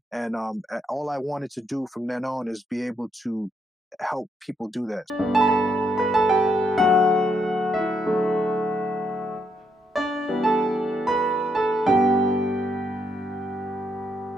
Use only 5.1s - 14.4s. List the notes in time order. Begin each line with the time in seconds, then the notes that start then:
Already playing: D4 D5
5.19 G2 D3 B3
5.35 A4 A5
5.41 B5
5.48 A4 A5
5.98 B4 B5
6.14 A4 A5
6.29 G4 G5
6.77 D3 F#3 A3 F#4 F#5
7.74 E4 E5
8.06 D3 F#3 A3
9.96 D4 D5
10.28 E3 G3 B3
10.44 A4 A5
11.07 B4 B5
11.55 A4 A5
11.87 G2 D3 B3 G4 G5